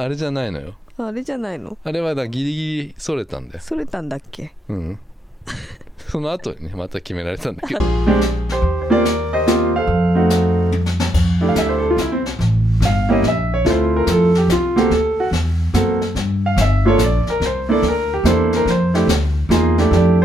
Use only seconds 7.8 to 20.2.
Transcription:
Already playing: A#1 F4 G#4
8.07 G#3 C4 D4 G4
8.21 snare, hi-hat pedal
8.49 G4 C5, snare
8.62 D#2, brush sweep
8.82 C5
8.90 A#3 C4 F4 G4 A#4 D5
9.05 snare, hi-hat pedal
9.33 G4 C5 D#5
9.47 A#3 C4 F4 G4, snare, hi-hat pedal
9.76 A4 C5 F5
9.87 F2, brush sweep
10.15 A3 C4 D#4 F#4
10.30 snare, hi-hat pedal
10.72 high tom
10.86 snare
11.00 snare
11.14 F2, brush sweep, kick, snare, crash
11.41 A3 D4 E4 G4
11.49 F5
11.55 D2 E5, snare, hi-hat pedal
11.69 C5
11.78 A4
11.90 F4
11.97 C2, snare, hi-hat pedal
12.01 E4
12.12 C4
12.26 snare
12.39 A1, brush sweep, snare
12.80 G1, snare, hi-hat pedal
12.85 F5
13.09 A#3 C#4 E4 G4 D#5
13.22 A#1, snare
13.28 E5
13.54 C#5
13.65 D2 A3 C4 E4 F4, brush sweep, snare
13.70 C5
13.96 A#4
14.07 F2, snare, hi-hat pedal
14.12 A4
14.35 G4, snare
14.48 C2 F4, snare, hi-hat pedal
14.76 A#3 C4 F#4 G4 A4, snare
14.90 D2 A4, brush sweep, snare
15.20 F#4
15.31 E2, snare
15.73 F#2 A#3 C4 F#4 A4, snare, hi-hat pedal
16.01 snare
16.15 G2, brush sweep, snare
16.46 F5
16.56 G1, snare, hi-hat pedal
16.61 E5
16.85 A#3 D4 F4 A4 C#5
16.98 A#1, snare, hi-hat pedal
17.04 D5
17.27 A#4, snare
17.40 C2, brush sweep, snare
17.46 C5
17.69 A#3 D4 E4 A4 D5
17.82 D2, snare
17.88 A#4
18.14 G4
18.24 E2 A#3 D4 E4 C5, snare, hi-hat pedal
18.29 A4
18.53 A#4, snare
18.66 F2, brush sweep, snare
18.71 C5
18.94 A3 D4 E4 G4, snare
19.07 D2, snare, hi-hat pedal
19.49 E2 A#3 D#4 F4 G#4, snare, hi-hat pedal
19.78 A3 D4 E4 G4, snare
19.91 F2 A3 D4 E4 G4, brush sweep, snare
19.96 D5

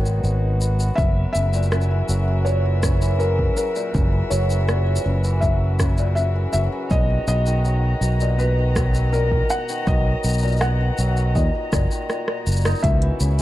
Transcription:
Already playing: G#1 D#3 F#3 G#3 D#4 F#4 B4
0.05 B2, shaker
0.24 G#1 B2, shaker
0.61 B3, shaker
0.80 B3, shaker
0.95 F#1 F#3 A#4 E5, kick, shaker
1.33 F#1 C#3 E5, shaker
1.53 A#2, shaker
1.63 shaker
1.72 C#3, cross-stick, shaker
1.81 shaker
1.91 E3
2.09 F#1 F#3, shaker
2.28 E3
2.45 A#2 C#5, shaker
2.65 E3
2.83 C#3, kick, cross-stick, shaker
3.02 E3, shaker
3.19 F#3 A#4, shaker
3.39 kick
3.57 C#3 A#4, shaker
3.76 A#2, shaker
3.94 F#1 C#3, kick, shaker
4.12 E3
4.30 F#1 F#3 C#5, shaker
4.50 E3, shaker
4.68 A#2, cross-stick, shaker
4.86 E3
4.96 shaker
5.05 F#1 C#3
5.24 E3, shaker
5.41 F#3 E5, kick, shaker
5.79 C#3, kick, cross-stick, shaker
5.98 A#2, shaker
6.15 C#3 E5, shaker
6.36 E3
6.53 F#1 F#3 E5, shaker
6.72 E3
6.91 B1 A#2 D#5 A#5, kick, shaker
7.10 D#3
7.27 B1 B2 D#5, shaker
7.46 D#3, shaker
7.65 F#3, shaker
8.01 B1 B2, shaker
8.20 A#2, shaker
8.39 B2 B4, shaker
8.59 D#3
8.76 F#3, kick, cross-stick, shaker
8.94 D#3, shaker
9.13 A#2 A#4, shaker
9.32 D#3, kick
9.50 B2 F#5, shaker
9.69 D#3, shaker
9.87 B1 F#3 D#5, kick, shaker
10.24 B1 B2, shaker
10.29 shaker
10.33 shaker
10.38 shaker
10.42 A#2, shaker
10.47 shaker
10.52 shaker
10.56 shaker
10.61 B2 F#5, cross-stick, shaker
10.81 D#3
10.98 B1 F#3, shaker
11.17 D#3, shaker
11.35 D#2 A#2 D#5, kick, shaker
11.55 D#3
11.73 F#1 A#2, kick, cross-stick, shaker
11.91 D#3, shaker
12.10 A#2, cross-stick, shaker
12.28 A#2, cross-stick
12.47 F#1 A#3, shaker
12.52 shaker
12.56 shaker
12.61 shaker
12.65 D#4, cross-stick, shaker
12.70 shaker
12.75 shaker
12.79 E5, shaker
12.84 C#2 B2 C#3 C#4 E4 B4, kick, closed hi-hat, shaker
13.02 E3, closed hi-hat
13.20 C#2 C#3, shaker

